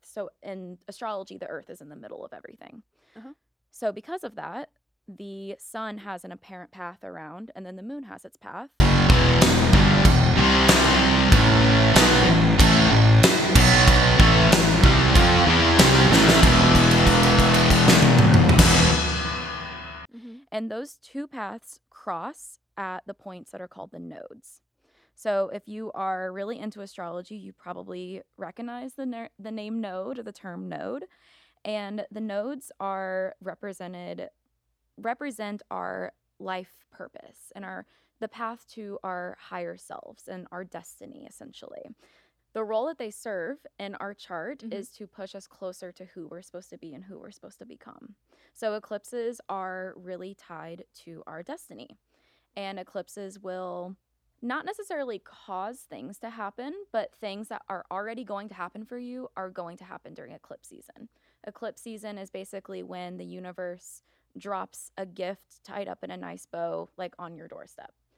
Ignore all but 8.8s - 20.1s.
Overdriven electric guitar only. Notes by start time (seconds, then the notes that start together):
Already playing: F#2 C#3 F#3
9.10 E2 B2 E3
9.42 E2 B2
9.72 G2 D3 G3
10.03 E2 B2
10.35 C3 G3 C4
11.31 A2 E3 A3
11.93 B2 F#3 B3
12.26 A2 E3
12.58 A2 E3 A3
12.91 A2 E3
13.55 B2 F#3 B3
14.19 A2 E3 A3
14.50 A2 E3
14.82 C3 G3 C4
15.13 F3 C4 F4
15.45 E3 B3 E4
15.78 C3 G3 C4
16.10 A2 E3 A3
16.41 E2 B2
16.45 E3
18.58 E2 B2
18.62 E3